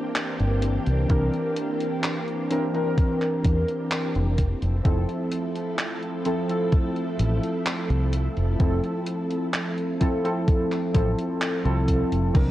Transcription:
Already playing: E3 A#3 C4 D4 G4 A#4
0.16 clap, closed hi-hat
0.40 G1, closed hi-hat
0.62 closed hi-hat
0.87 C2, closed hi-hat
1.08 C2 E3 C4 D4 A#4, kick, closed hi-hat
1.34 closed hi-hat
1.57 closed hi-hat
1.81 closed hi-hat
2.04 clap, closed hi-hat
2.28 closed hi-hat
2.50 E3 C4 D4 A#4, closed hi-hat
2.73 E3 C4 D4 A#4, closed hi-hat
2.98 kick, closed hi-hat
3.22 clap, closed hi-hat
3.44 E2, kick, closed hi-hat
3.68 closed hi-hat
3.91 clap, closed hi-hat
4.15 F1, closed hi-hat
4.38 F3 A3 E4 A4, kick, closed hi-hat
4.62 F1, closed hi-hat
4.84 F1 F3 C4 E4 A4, kick, closed hi-hat
5.09 closed hi-hat
5.32 closed hi-hat
5.55 closed hi-hat
5.78 clap, closed hi-hat
6.02 closed hi-hat
6.25 F3 C4 E4 A4, closed hi-hat
6.48 F3 C4 E4 A4, closed hi-hat
6.72 kick, closed hi-hat
6.96 closed hi-hat
7.19 A1, closed hi-hat
7.44 closed hi-hat
7.66 clap, closed hi-hat
7.90 C2, closed hi-hat
8.13 closed hi-hat
8.37 F1, closed hi-hat
8.58 F1 F3 C4 E4 A4, kick, closed hi-hat
8.84 closed hi-hat
9.06 closed hi-hat
9.30 closed hi-hat
9.53 clap, closed hi-hat
9.77 closed hi-hat
10.00 F3 C4 E4 A4, kick, closed hi-hat
10.24 F3 C4 E4 A4, closed hi-hat
10.48 kick, closed hi-hat
10.72 clap, closed hi-hat
10.94 A1 F3 C4 E4 A4, kick, closed hi-hat
11.18 closed hi-hat
11.41 clap, closed hi-hat
11.64 C2 F3 C4 E4 A4, closed hi-hat
11.88 kick, closed hi-hat
12.12 F1, closed hi-hat
12.33 C2 E3 C4 D4 A#4, kick, closed hi-hat, crash, high conga

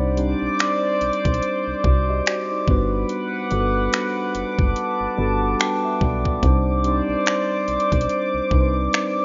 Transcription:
Already playing: C2 G3 C4 D4 D#4 C5 D5 D6
0.17 G3 C4 D4 D#4 C5, closed hi-hat
0.42 B1
0.59 finger snap, closed hi-hat
1.01 B1, closed hi-hat
1.13 closed hi-hat
1.25 B1, kick, closed hi-hat
1.34 closed hi-hat
1.43 closed hi-hat
1.68 C2
1.84 C2 F#4 D5, kick
2.09 G4 D#5
2.26 F#4 D5, finger snap, closed hi-hat
2.51 D#4 C5
2.67 G1 G3 B3 D4 F#4 B4 F#5, kick
3.09 closed hi-hat
3.50 G1 G3 B3 D4 F#4 A4, closed hi-hat
3.60 B4
3.93 finger snap, closed hi-hat
4.34 F#1 A5, closed hi-hat
4.59 F#1, kick
4.76 closed hi-hat
5.01 G1
5.17 G1 G3 B3 D4 F#4 A4 B5
5.43 A5
5.60 G5, finger snap, closed hi-hat
5.85 E5
6.01 B1 D5, kick
6.25 kick
6.42 C2 G3 C4 D4 D#4 C5 D5, kick, closed hi-hat
6.84 G3 C4 D4 D#4 C5, closed hi-hat
7.09 B1
7.26 finger snap, closed hi-hat
7.68 B1, closed hi-hat
7.80 closed hi-hat
7.92 B1, kick, closed hi-hat
8.01 closed hi-hat
8.09 closed hi-hat
8.34 C2
8.50 C2 G3 C4 D4 D#4 B4, kick
8.61 C5
8.93 finger snap, closed hi-hat

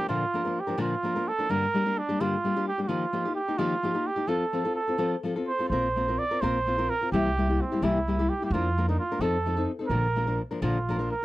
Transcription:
0.08 A#2 D3 F3 A#3 D4 F4 A#4
0.34 F3 A#3 D4 A#4
0.45 F3 A#3 D4 A#4
0.60 G4
0.67 F3 A#3 D4 A#4
0.77 A#2 D3 F3 A#3 D4 F4 A#4
1.03 F3 A#3 D4 A#4
1.16 F3 A#3 D4 A#4
1.28 A4
1.39 F3 A#3 D4 A#4
1.49 G2 D3 G3 A#3 D4 G4 A#4
1.74 G3 A#3 D4 G4
1.85 G3 A#3 D4 G4
1.98 D4
2.09 G3 A#3 D4 G4
2.20 G2 D3 G3 A#3 D4 F4 G4
2.44 G3 A#3 D4 G4
2.56 G3 A#3 D4 G4
2.68 G4
2.78 G3 A#3 D4 G4
2.82 G4
2.88 D#3 F3 A#3 D#4 F4 G4
3.13 F3 A#3 D#4 G4
3.25 A#3 D#4 G4
3.35 G4
3.48 A#3 D#4 G4
3.58 D#3 F3 A#3 D#4 F4 G4
3.83 F3 A#3 D#4 G4
3.94 A#3 D#4 G4
4.07 G4
4.16 A#3 D#4 G4
4.27 F3 C4 F4 A4
4.53 F3 C4 F4 A4
4.65 C4 F4 A4
4.76 A4
4.88 C4 F4 A4
4.98 F3 C4 F4 A4
5.23 F3 C4 F4 A4
5.36 C4 F4 A4
5.48 C5
5.59 C4 F4 A4
5.69 A#1 A#3 C4 F4 A#4 C5
5.96 A#3 C4 F4 A#4
6.08 C4 F4 A#4
6.18 D5
6.31 C4 F4 A#4
6.41 A#1 A#3 C4 F4 A#4 C5
6.67 A#3 C4 F4 A#4
6.78 C4 F4 A#4
6.90 A#4
7.01 C4 F4 A#4
7.12 C2 C3 E3 G3 A#3 E4 G4
7.37 G3 A#3 E4 G4
7.50 G3 A#3 E4 G4
7.61 C4
7.72 G3 A#3 E4 G4
7.82 C2 C3 E3 G3 A#3 E4 G4
8.08 G3 A#3 E4 G4
8.19 G3 A#3 E4 G4
8.29 G4
8.42 G3 A#3 E4 G4
8.51 F2 F3 A#3 D4 F4
8.55 A#4
8.78 F3 A#3 D4 A#4
8.89 A#3 D4 D#4 A#4
8.99 F4
9.12 A#3 D4 A#4
9.19 F2 F3 C4 D#4 A4
9.46 F3 C4 D#4 A4
9.57 C4 D#4 A4
9.79 C4 D#4 A4
9.88 A#1 A#2 D3 F3 A#3 D4 A#4
10.16 F3 A#3 D4 A#4
10.27 F3 A#3 D4 A#4
10.51 F3 A#3 D4 A#4
10.62 A#1 A#2 D3 F3 A#3 D4 F4 A#4
10.89 F3 A#3 D4 A#4
10.99 F3 A#3 D4 A#4
11.11 A#4

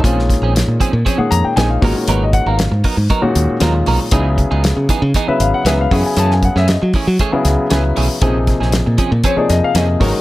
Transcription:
0.04 A#1 A#2 D#3 F3 G#3 C4 C#4 F4 G#4, kick, closed hi-hat
0.19 snare
0.29 muted clean electric guitar stroke, kick, snare, closed hi-hat
0.42 A#1 C4 C#4 G#4
0.55 muted clean electric guitar stroke, snare, closed hi-hat
0.68 A#2, muted clean electric guitar stroke
0.80 F3 C4 C#4 G#4, kick, closed hi-hat
0.93 A#2
1.05 F3 C4 C#4 G#4 C#5, kick, closed hi-hat
1.18 A#2 D#3 G#3 C#4 G#4 F#5, muted fingered electric bass stroke, muted clean electric guitar stroke
1.31 F2 A#5, muted clean electric guitar stroke, closed hi-hat
1.44 G5, muted fingered electric bass stroke
1.56 A#1 A#2 D#3 F3 G#3 C4 C#4 D#4 G#4 G#5, snare, closed hi-hat
1.70 F5, muted clean electric guitar stroke
1.81 G#1 A#2 D#3 F#3 G#3 B3 C#4 D#4 F#4 A#4 C#5, kick, open hi-hat
1.96 A#4, muted clean electric guitar stroke
2.08 G#1 F#3 B3 D#4 A#4 B4, closed hi-hat
2.23 D#5
2.33 F#5, muted clean electric guitar stroke, kick, closed hi-hat
2.46 G#1 B3 D#4 A#4 F5
2.59 muted clean electric guitar stroke, snare, closed hi-hat
2.71 G#2, muted clean electric guitar stroke
2.84 F#3 B3 D#4 A#4, kick, open hi-hat
2.97 G#2, muted clean electric guitar stroke
3.10 F#3 B3 D#4 A#4, kick, closed hi-hat
3.22 A#2 D#3 G#3 C#4 F#4, muted fingered electric bass stroke, muted clean electric guitar stroke
3.35 D#2, muted clean electric guitar stroke, closed hi-hat
3.49 muted fingered electric bass stroke
3.60 D#2 A#2 D#3 F#3 G#3 B3 C#4 D#4 F4 A#4, snare, closed hi-hat
3.75 muted clean electric guitar stroke
3.86 B1 F#3 B3 D#4 A#4, open hi-hat
4.11 C#2 C#3 E3 F#3 B3 D#4 E4 G#4, kick, closed hi-hat
4.38 muted clean electric guitar stroke, kick, closed hi-hat
4.51 C#2 B3 D#4 G#4
4.64 muted clean electric guitar stroke, snare, closed hi-hat
4.77 C#3, muted clean electric guitar stroke
4.89 E3 B3 D#4 G#4, kick, closed hi-hat
5.02 C#3, muted clean electric guitar stroke
5.14 E3 B3 D#4 G#4, kick, closed hi-hat
5.28 C#3 F#3 B3 E4 B4 E5, muted fingered electric bass stroke, muted clean electric guitar stroke
5.40 G#1 F5, muted clean electric guitar stroke, closed hi-hat
5.54 F#5, muted fingered electric bass stroke
5.65 C#2 C#3 E3 F#3 B3 D#4 E4 G#4 B4 E5, snare, closed hi-hat
5.79 F5, muted clean electric guitar stroke
5.91 F#2 C#3 E3 F#3 A3 B3 C#4 E4 G#4 F#5, kick, open hi-hat
6.05 G#5, muted clean electric guitar stroke
6.17 F#2 E3 A3 C#4 G#4 A5, closed hi-hat
6.31 G#5, snare
6.43 F#5, muted clean electric guitar stroke, kick, closed hi-hat
6.56 F#2 A3 C#4 G#4 E5, snare
6.68 D#5, muted clean electric guitar stroke, snare, closed hi-hat
6.82 F#3, muted clean electric guitar stroke
6.93 E3 A3 C#4 G#4, kick, open hi-hat
7.07 F#3, muted clean electric guitar stroke
7.19 E3 A3 C#4 G#4, kick, closed hi-hat
7.32 C#3 F#3 B3 E4 G#4, muted clean electric guitar stroke, muted fingered electric bass stroke
7.45 C#2, muted clean electric guitar stroke, snare, closed hi-hat
7.59 muted fingered electric bass stroke
7.70 C#2 C#3 E3 F#3 A3 B3 C#4 E4 G#4 B4, snare, closed hi-hat
7.84 muted clean electric guitar stroke
7.96 B1 E3 A3 C#4 G#4, open hi-hat
8.09 muted clean electric guitar stroke
8.21 A#1 C3 F3 A#3 C4 C#4 D#4 G#4, kick, closed hi-hat
8.47 muted clean electric guitar stroke, kick, snare, closed hi-hat
8.60 A#1 C4 C#4 G#4, snare
8.72 muted clean electric guitar stroke, snare, closed hi-hat
8.86 A#2, muted clean electric guitar stroke
8.98 F3 C4 C#4 G#4, kick, closed hi-hat
9.12 A#2, muted clean electric guitar stroke
9.24 F3 C4 C#4 G#4 C#5, kick, closed hi-hat
9.37 C3 F3 A#3 D#4 G#4 D5, muted fingered electric bass stroke, muted clean electric guitar stroke
9.49 F2 D#5, muted clean electric guitar stroke, snare, closed hi-hat
9.63 F5, muted fingered electric bass stroke
9.75 F2 C3 F3 A#3 C4 C#4 D#4 G#4 D#5, snare, closed hi-hat
9.88 muted clean electric guitar stroke
10.00 G#1 D#3 F#3 G#3 B3 C#4 D#4 F#4 A#4, kick, snare, open hi-hat
10.14 muted clean electric guitar stroke

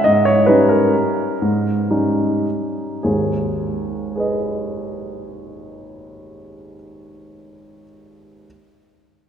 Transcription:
0.04 G#2 D#5
0.25 C#5
0.46 G3 C#4 D#4 B4
0.69 A#4
1.42 G#2
1.90 G3 C#4 D#4
3.03 G#1 D#2 G#4
4.15 G#4 B4
4.20 D#5

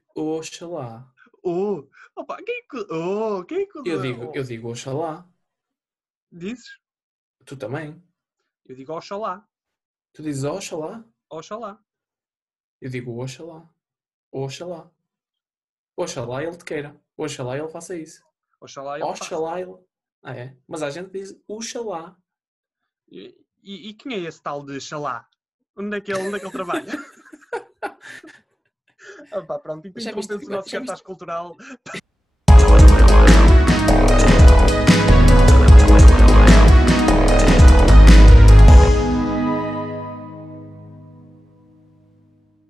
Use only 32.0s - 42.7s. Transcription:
32.48 G#1 G#2 D#3 B3 D#4 G#4, kick, closed hi-hat
32.59 shaker
32.68 G#3 D#4 B4, closed hi-hat
32.79 G#3 D#4 B4, kick, shaker
32.88 G#4, closed hi-hat
32.99 closed hi-hat
33.08 G#1 G#4, open hi-hat
33.28 E4, snare, closed hi-hat, shaker
33.32 D#5, closed hi-hat
33.48 F#4, kick, closed hi-hat
33.68 D#4, snare, closed hi-hat
33.79 B5, closed hi-hat
33.88 D#1, closed hi-hat
34.08 D#5, closed hi-hat
34.19 shaker
34.28 G#3 D#4 B4, snare, closed hi-hat
34.39 G#3 D#4 B4, kick, shaker
34.48 closed hi-hat
34.59 closed hi-hat
34.68 D#5, open hi-hat
34.88 B4, snare, closed hi-hat
34.94 closed hi-hat
35.08 D#1 C#5, closed hi-hat
35.28 B4, closed hi-hat
35.39 closed hi-hat
35.48 B1, kick, closed hi-hat, shaker
35.68 G#1 G#4, kick, closed hi-hat
35.79 shaker
35.88 G#3 D#4 B4, closed hi-hat
35.99 G#3 D#4 B4, kick, shaker
36.08 closed hi-hat
36.19 closed hi-hat
36.28 G#1 G#4, open hi-hat
36.48 E4, snare, closed hi-hat, shaker
36.54 closed hi-hat
36.68 F#4, kick, closed hi-hat
36.88 D#4, snare, closed hi-hat
36.99 closed hi-hat
37.08 D#1, closed hi-hat
37.28 D#5, closed hi-hat
37.39 shaker
37.48 G#3 D#4 B4, snare, closed hi-hat
37.59 G#3 D#4 B4, kick, shaker
37.68 closed hi-hat
37.79 closed hi-hat
37.88 G#1 D#5, open hi-hat
38.08 B4, snare, closed hi-hat
38.14 closed hi-hat
38.28 A#4, kick, closed hi-hat
38.48 G#1 G#4, closed hi-hat
38.59 closed hi-hat
38.68 G#1 G#3 B3 D#4 G#4 B4, kick, crash
38.75 G#4
39.01 D#5
39.06 B5

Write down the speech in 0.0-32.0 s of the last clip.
Oxalá. Oh, opa, quem é que. Oh, quem é que. Eu digo, eu digo Oxalá. Dizes? Tu também. Eu digo Oxalá. Tu dizes Oxalá. Oxalá. Eu digo Oxalá. Oxalá. Oxalá ele te queira. Oxalá ele faça isso. Oxalá ele. Oxalá ele. Ah, é? Mas a gente diz Oxalá. E, e, e quem é esse tal de Xalá? Onde é que ele, onde é que ele trabalha? Opa, pronto, então Já viste- interrompemos o nosso cartaz cultural para